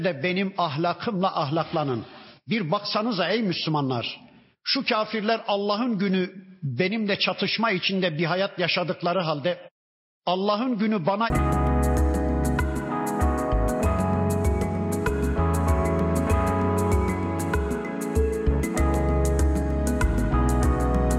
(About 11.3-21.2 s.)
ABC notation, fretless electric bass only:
X:1
M:4/4
L:1/8
Q:"Swing 16ths" 1/4=97
K:C#m
V:1 name="Fretless electric bass" clef=bass
C,,4 z3 G,,, | F,,4 C,, E,,3 | F,,4 z3 C,, | C,,4 G,,, B,,,3 |]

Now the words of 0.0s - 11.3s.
de benim ahlakımla ahlaklanın. Bir baksanıza ey Müslümanlar. Şu kafirler Allah'ın günü benimle çatışma içinde bir hayat yaşadıkları halde Allah'ın günü bana